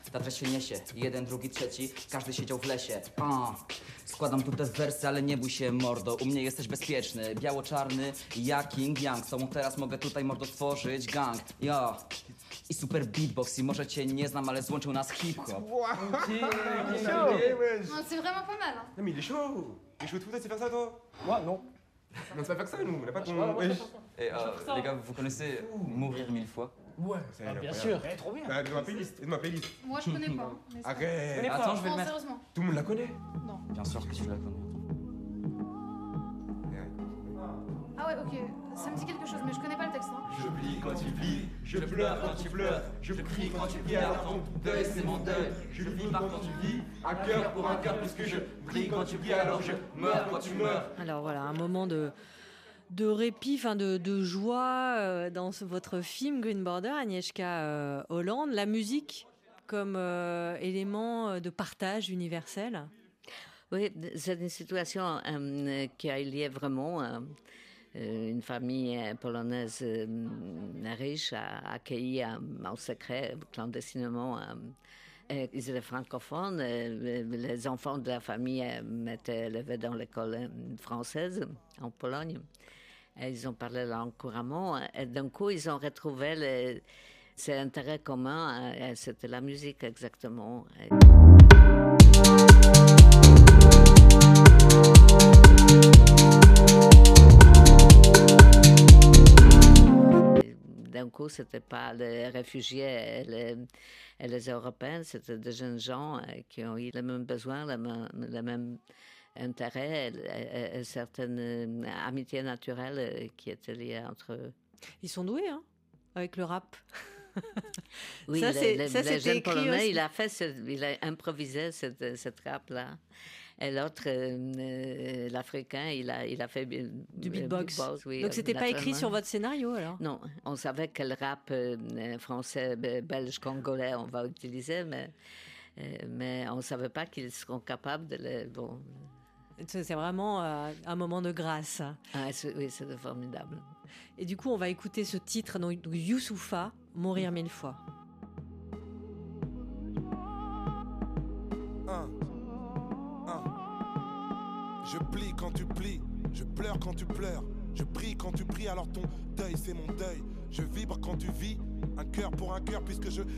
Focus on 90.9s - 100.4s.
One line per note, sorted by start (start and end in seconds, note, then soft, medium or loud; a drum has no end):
90.90 91.96 C3 medium
90.90 99.83 G3 medium
90.90 91.96 D4 medium
90.90 91.96 D#4 medium
91.01 91.27 D#2 loud
91.01 kick loud
91.26 91.45 F2 medium
91.40 kick medium
91.51 91.61 C2 medium
91.51 kick loud
91.51 cross-stick loud
92.00 92.10 G1 loud
92.00 92.13 G3 loud
92.00 99.83 D4 medium
92.00 95.89 G4 medium
92.00 99.83 A#4 medium
92.00 kick loud
92.00 closed hi-hat medium
92.00 mid tom medium
92.00 maracas medium
92.14 closed hi-hat soft
92.14 maracas soft
92.24 92.37 G3 medium
92.24 maracas medium
92.38 maracas soft
92.48 92.62 D4 medium
92.48 kick loud
92.48 cross-stick loud
92.48 closed hi-hat medium
92.48 maracas medium
92.63 closed hi-hat soft
92.63 maracas soft
92.73 92.86 D3 loud
92.73 maracas medium
92.87 maracas soft
92.98 93.11 F4 medium
92.98 kick loud
92.98 closed hi-hat medium
92.98 maracas soft
93.12 closed hi-hat soft
93.12 maracas soft
93.22 93.67 D2 loud
93.22 93.35 D4 medium
93.22 maracas medium
93.36 kick medium
93.36 mid tom loud
93.36 maracas soft
93.47 93.60 G3 loud
93.47 kick loud
93.47 cross-stick loud
93.47 closed hi-hat medium
93.47 maracas medium
93.61 closed hi-hat soft
93.61 maracas soft
93.72 93.91 D1 loud
93.72 93.84 G3 medium
93.72 maracas medium
93.86 closed hi-hat soft
93.86 maracas soft
93.96 94.06 G1 loud
93.96 94.09 D4 medium
93.96 kick loud
93.96 closed hi-hat medium
93.96 mid tom medium
93.96 maracas soft
94.10 closed hi-hat soft
94.10 maracas soft
94.21 94.33 D3 loud
94.21 maracas medium
94.35 maracas soft
94.45 94.59 F4 medium
94.45 kick loud
94.45 cross-stick loud
94.45 closed hi-hat medium
94.45 mid tom medium
94.45 maracas soft
94.59 closed hi-hat soft
94.59 maracas soft
94.70 94.82 D4 medium
94.70 maracas medium
94.84 maracas soft
94.95 95.08 G3 medium
94.95 kick loud
94.95 closed hi-hat medium
94.95 maracas soft
95.08 closed hi-hat soft
95.08 maracas soft
95.19 95.32 G3 medium
95.19 maracas medium
95.33 kick medium
95.33 maracas soft
95.44 95.54 D1 medium
95.44 95.57 D4 medium
95.44 kick loud
95.44 cross-stick loud
95.44 closed hi-hat medium
95.44 maracas soft
95.58 closed hi-hat soft
95.58 maracas soft
95.68 95.81 D3 loud
95.68 maracas medium
95.83 closed hi-hat soft
95.83 maracas soft
95.93 96.03 G1 loud
95.93 99.83 F4 medium
95.93 96.06 F4 medium
95.93 kick loud
95.93 closed hi-hat medium
95.93 mid tom medium
95.93 maracas soft
96.07 closed hi-hat soft
96.07 maracas soft
96.18 96.30 D4 medium
96.18 maracas medium
96.31 maracas soft
96.42 96.55 G3 loud
96.42 kick loud
96.42 cross-stick loud
96.42 closed hi-hat medium
96.42 maracas soft
96.56 closed hi-hat soft
96.56 maracas soft
96.67 96.79 G3 medium
96.67 maracas medium
96.81 maracas soft
96.92 97.05 D4 medium
96.92 kick loud
96.92 closed hi-hat medium
96.92 maracas soft
97.05 closed hi-hat soft
97.05 maracas soft
97.16 97.61 D2 loud
97.16 97.28 D3 loud
97.16 maracas medium
97.30 kick medium
97.30 mid tom medium
97.30 maracas soft
97.41 97.54 F4 medium
97.41 kick loud
97.41 cross-stick loud
97.41 closed hi-hat medium
97.41 maracas medium
97.54 closed hi-hat soft
97.54 maracas soft
97.65 97.84 D1 loud
97.65 97.78 D4 medium
97.65 maracas medium
97.79 closed hi-hat soft
97.79 maracas soft
97.90 98.00 G1 loud
97.90 98.03 G3 loud
97.90 kick loud
97.90 closed hi-hat medium
97.90 mid tom medium
97.90 maracas medium
98.04 closed hi-hat soft
98.04 maracas soft
98.14 98.27 G3 medium
98.14 cross-stick medium
98.14 maracas medium
98.28 closed hi-hat soft
98.28 maracas soft
98.39 98.52 D4 medium
98.39 kick loud
98.39 cross-stick loud
98.39 closed hi-hat medium
98.39 mid tom medium
98.39 maracas medium
98.53 closed hi-hat soft
98.53 maracas soft
98.63 98.76 D3 loud
98.63 maracas medium
98.77 closed hi-hat soft
98.77 maracas soft
98.88 99.01 F4 medium
98.88 kick loud
98.88 closed hi-hat medium
98.88 maracas medium
99.02 closed hi-hat soft
99.02 maracas soft
99.13 99.82 D1 loud
99.13 99.25 C4 medium
99.13 maracas medium
99.26 kick medium
99.26 closed hi-hat soft
99.26 maracas soft
99.37 99.50 A#3 medium
99.37 99.89 D4 loud
99.37 kick loud
99.37 cross-stick loud
99.37 closed hi-hat medium
99.37 maracas medium
99.51 closed hi-hat soft
99.51 maracas soft
99.62 99.74 A#3 medium
99.62 maracas medium
99.76 99.86 G3 medium
99.76 closed hi-hat soft
99.76 maracas soft
99.87 100.41 C4 medium
99.87 100.00 C4 medium
99.87 100.11 C4 medium
99.87 100.41 G4 medium
99.87 100.41 C5 medium
99.87 100.41 D#5 medium
100.11 100.24 C4 medium
100.11 100.18 F4 loud
100.36 100.41 D#4 medium
100.36 100.41 G4 medium